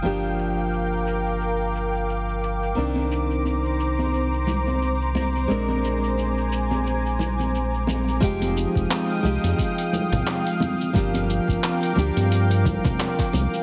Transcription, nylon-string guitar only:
X:1
M:4/4
L:1/8
Q:"Swing 16ths" 1/4=88
K:Fdor
V:1 name="Nylon-string guitar"
[F,B,DG]8 | [E,CDB]8 | [A,CDB]8 | [F,A,EG]3 [F,A,EG]4- [F,A,EG] |
[F,B,DG]3 [F,B,DG]4- [F,B,DG] |]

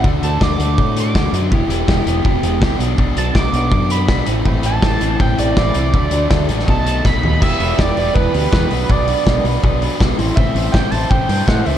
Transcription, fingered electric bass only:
X:1
M:4/4
L:1/8
Q:1/4=163
K:Em
V:1 name="Fingered electric bass" clef=bass
D,, D,, D,, D,, A,,2 D,, F,, | E,,, E,,, E,,, E,,, E,,, E,,, C,, B,,, | B,,, B,,, B,,, B,,, F,,2 B,,, A,,, | A,,, A,,, A,,, A,,, A,,, A,,, A,,, C,, |
D,, D,, D,, A,,, B,,,2 B,,, ^D,, | E,,, E,,, E,,, E,,, E,,, D,, E,, B,,, | B,,,2 B,,, B,,, B,,,2 B,,, A,,, | A,,, A,,, A,,, A,,, A,,, G,, A,, ^C,, |]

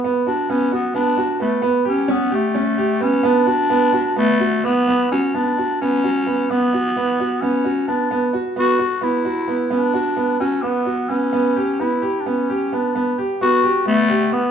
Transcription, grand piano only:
X:1
M:7/8
L:1/8
Q:1/4=131
K:Bm
V:1 name="Grand piano"
B, F B, F B, F B, | B, G C G C G B, | B, F B, F B, F B, | B, F B, F B, F B, |
B, F B, F B, F B, | B, F B, F B, F B, | B, F B, F B, F B, | B, G B, G B, G B, |
B, G B, G B, G B, |]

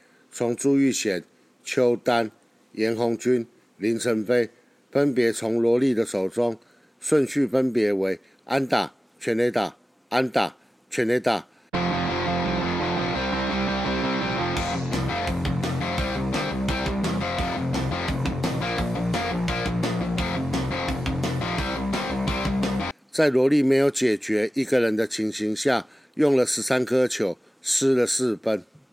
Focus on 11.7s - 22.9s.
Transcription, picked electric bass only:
X:1
M:4/4
L:1/8
Q:1/4=171
K:F
V:1 name="Picked electric bass" clef=bass
F,,, F,,, F,,, F,,, C,, F,,, F,,, B,,, | C,, C,, C,, C,, C,, C, B,,, F,,, | F,,, F,,, C,, F,,, F,,, F,,, F,,, F,,, | C,, C,, G,,, C,, C,, C,, E,, F,,, |
F,,, F,,, C,, F,,, F,,, F,,, A,,, B,,, | B,,, B,,, F,,, B,,, B,,, B,,, B,,, B,,, | F,,, F,,, C,, F,,, F,,, F,,, F,,, B,,, | C,, C,, G,,, C,, C,, C,, C,, F,,, |]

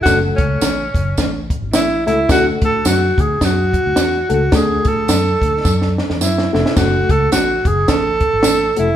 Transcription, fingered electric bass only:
X:1
M:4/4
L:1/16
Q:"Swing" 1/4=107
K:F#m
V:1 name="Fingered electric bass" clef=bass
F,,,2 C,,2 A,,,2 F,,,2 A,,,3 G,,, A,,,2 C,,2 | D,,2 A,,2 F,,2 D,,2 F,,3 D,, E,,2 C,,2 | D,,2 A,,2 F,,2 D,,2 F,,3 E,, F,,2 ^E,,, z | F,,,2 C,,2 A,,,2 F,,,2 A,,,3 G,,, A,,,2 ^E,,,2 |]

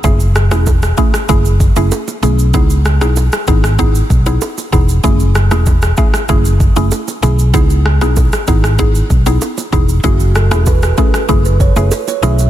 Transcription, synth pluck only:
X:1
M:4/4
L:1/16
Q:1/4=96
K:F#dor
V:1 name="Synth pluck"
[A,CEG]3 [A,CEG] z2 [A,CEG] z [A,CEG] z2 [A,CEG] z2 [A,CEG] z | [B,DEG]3 [B,DEG] z2 [B,DEG] z [B,DEG] z2 [B,DEG] z2 [B,DEG] z | [A,CEG]3 [A,CEG] z2 [A,CEG] z [A,CEG] z2 [A,CEG] z2 [A,CEG] z | [B,DEG]3 [B,DEG] z2 [B,DEG] z [B,DEG] z2 [B,DEG] z2 [B,DEG] z |
[A,CEG]3 [A,CEG] z2 [A,CEG] z [A,CEG] z2 [A,CEG] z2 [A,CEG] z |]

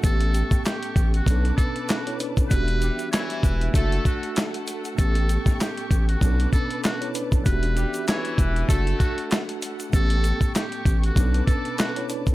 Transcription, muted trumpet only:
X:1
M:4/4
L:1/16
Q:"Swing 16ths" 1/4=97
K:Edor
V:1 name="Muted trumpet"
A4 G3 F3 A2 F2 z2 | B4 c2 B2 A2 F2 z4 | A4 G3 F3 A2 F2 z2 | B4 c2 B2 A2 F2 z4 |
A4 G3 F3 A2 F2 z2 |]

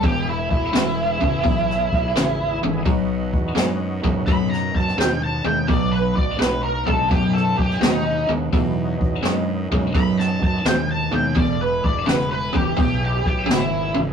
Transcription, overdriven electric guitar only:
X:1
M:4/4
L:1/8
Q:"Swing" 1/4=85
K:E
V:1 name="Overdriven electric guitar" clef=bass
[E,,B,,]2 [E,,C,] [E,,C,] [E,,B,,]2 [E,,C,] [E,,C,] | [B,,F,]2 [B,,G,] [B,,G,] [B,,F,]2 [B,,G,] [B,,G,] | [B,,F,]2 [B,,G,] [B,,G,] [B,,F,]2 [B,,G,] [B,,G,] | [B,,F,]2 [B,,G,] [B,,G,] [B,,F,]2 [B,,G,] [B,,G,] |
[E,,B,,]2 [E,,C,] [E,,C,] [E,,B,,]2 [E,,C,] [E,,C,] |]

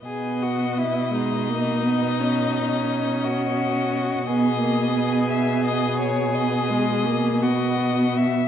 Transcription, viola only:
X:1
M:12/8
L:1/8
Q:3/8=57
K:B
V:1 name="Viola"
B,3 G, A, B, C6 | B, A, B,4 B, G, A, B,2 z |]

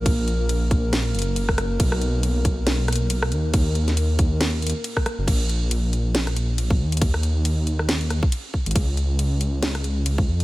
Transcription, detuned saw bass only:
X:1
M:4/4
L:1/16
Q:"Swing 16ths" 1/4=138
K:Abdor
V:1 name="Detuned saw bass" clef=bass
B,,,8- B,,,2 G,,,6 | =B,,,12- B,,,2 ^D,,2- | ^D,,8 D,,3 z4 ^F,,, | B,,,12- B,,,2 E,,2- |
E,,8 E,,3 z4 A,,, | D,,12- D,,2 F,,2 |]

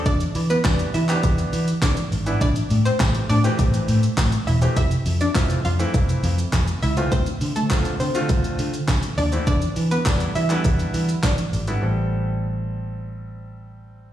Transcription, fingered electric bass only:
X:1
M:4/4
L:1/8
Q:1/4=102
K:Am
V:1 name="Fingered electric bass" clef=bass
E,, E, E,, E, E,, E, E, ^G,,, | A,,, A,, A,,, A,, A,,, A,, A,, E,,, | F,,, F,, F,,, F,, F,,, F,, F,, ^C,, | D,, D, D,, D, D,, D, D, ^D,, |
E,, E, E,, E, E,, E, E, ^G,,, | A,,,8 |]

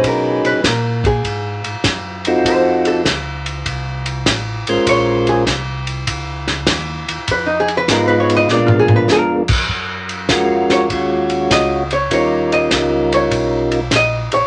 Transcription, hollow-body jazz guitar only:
X:1
M:4/4
L:1/16
Q:"Swing" 1/4=99
K:Bbm
V:1 name="Hollow-body jazz guitar"
B2 =B2 _B2 ^G4 z6 | c2 =A2 z12 | d2 A2 z12 | _c E A c B c d e =d F A c B2 z2 |
[K:Ebm] z6 d6 e2 d2 | d2 e4 d6 e2 d2 |]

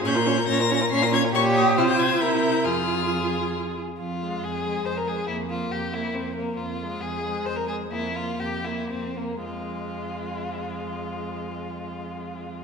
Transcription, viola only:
X:1
M:3/4
L:1/16
Q:1/4=135
K:Fm
V:1 name="Viola"
D F D F D F D F D F D F | G4 F4 =E4 | F8- F2 z2 | z2 A,4 A,4 A,2 |
B,2 B,4 B,4 B,2 | z2 A,4 A,4 A,2 | B,2 B,4 B,4 B,2 | A,12- |
A,12 |]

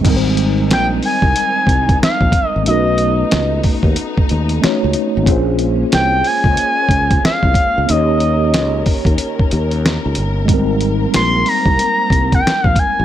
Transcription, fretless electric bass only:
X:1
M:4/4
L:1/16
Q:"Swing 16ths" 1/4=92
K:Ab
V:1 name="Fretless electric bass" clef=bass
A,,,4 B,,,2 z C,, z2 C,,2 z B,,, z A,,, | =B,,,4 ^C,,2 z ^D,, z2 D,,2 z C,, z A,,, | B,,,4 C,,2 z D,, z2 D,,2 z C,, z D,, | E,,4 D,,2 z E,, z2 E,,3 D,, G,,,2 |
A,,,4 B,,,2 z C,, z2 C,,2 z B,,, z B,,, |]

